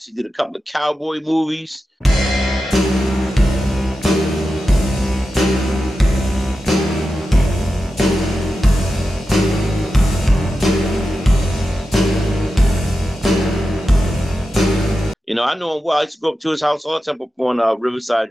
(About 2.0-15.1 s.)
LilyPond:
<<
  \new Staff \with { instrumentName = "Fingered electric bass" } { \clef bass \time 4/4 \key c \minor \tempo 4 = 91 c,4 c,4 c,4 ees,4 | c,4 c,4 c,4 ees,4 | f,,4 f,,4 f,,4 aes,,4 | f,,4 f,,4 f,,4 aes,,4 |
f,,4 f,,4 f,,4 aes,,4 | }
  \new DrumStaff \with { instrumentName = "Drums" } \drummode { \time 4/4 <cymc bd>4 <hho sn>16 sn8. <hho bd>4 <hho sn>4 | <hho bd>4 <hho sn>4 <hho bd>4 <hho sn>4 | <hho bd>4 <hho sn>16 sn8. <hho bd>4 <hho sn>4 | <hho bd>8 bd8 <hho sn>4 <hho bd>4 <hho sn>4 |
<hho bd>4 <hho sn>4 <hho bd>4 <hho sn>4 | }
>>